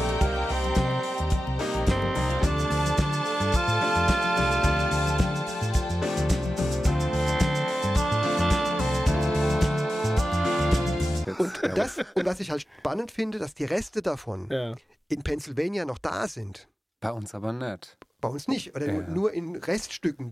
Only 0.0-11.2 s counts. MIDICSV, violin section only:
0, 0, Header, 1, 2, 480
1, 0, Start_track
1, 0, Tempo, 553506
1, 186, Time_signature, 4, 2, 24, 8
1, 9754, End_track
2, 0, Start_track
2, 0, Title_t, "Violin section"
2, 0, Program_c, 0, 48
2, 0, Note_on_c, 0, 67, 80
2, 0, Note_on_c, 0, 79, 95
2, 1601, Note_off_c, 0, 79, 0
2, 1602, Note_off_c, 0, 67, 0
2, 1687, Note_on_c, 0, 69, 68
2, 1691, Note_on_c, 0, 57, 59
2, 1746, Note_on_c, 0, 58, 56
2, 1750, Note_on_c, 0, 70, 67
2, 1753, Note_off_c, 0, 69, 0
2, 1755, Note_off_c, 0, 57, 0
2, 1799, Note_on_c, 0, 60, 60
2, 1804, Note_on_c, 0, 72, 76
2, 1807, Note_off_c, 0, 58, 0
2, 1809, Note_off_c, 0, 70, 0
2, 1852, Note_on_c, 0, 74, 73
2, 1855, Note_on_c, 0, 62, 74
2, 1862, Note_off_c, 0, 60, 0
2, 1864, Note_off_c, 0, 72, 0
2, 1915, Note_on_c, 0, 75, 83
2, 1917, Note_on_c, 0, 63, 76
2, 1924, Note_off_c, 0, 74, 0
2, 1925, Note_off_c, 0, 62, 0
2, 1986, Note_on_c, 0, 65, 77
2, 1987, Note_off_c, 0, 75, 0
2, 1988, Note_off_c, 0, 63, 0
2, 1988, Note_on_c, 0, 77, 89
2, 2045, Note_on_c, 0, 67, 75
2, 2047, Note_off_c, 0, 65, 0
2, 2048, Note_off_c, 0, 77, 0
2, 2048, Note_on_c, 0, 79, 91
2, 2100, Note_on_c, 0, 69, 98
2, 2102, Note_on_c, 0, 81, 111
2, 2105, Note_off_c, 0, 67, 0
2, 2107, Note_off_c, 0, 79, 0
2, 5669, Note_off_c, 0, 69, 0
2, 5671, Note_off_c, 0, 81, 0
2, 5947, Note_on_c, 0, 69, 81
2, 5949, Note_on_c, 0, 81, 87
2, 8790, Note_off_c, 0, 69, 0
2, 8791, Note_off_c, 0, 81, 0
2, 8814, Note_on_c, 0, 65, 82
2, 8814, Note_on_c, 0, 77, 85
2, 9754, Note_off_c, 0, 65, 0
2, 9754, Note_off_c, 0, 77, 0
2, 9754, End_track
0, 0, End_of_file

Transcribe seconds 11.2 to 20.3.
Und, das, und was ich halt spannend finde, dass die Reste davon Ja. in Pennsylvania noch da sind. Bei uns aber nicht. Bei uns nicht. Oder nur, Ja. nur in Reststücken.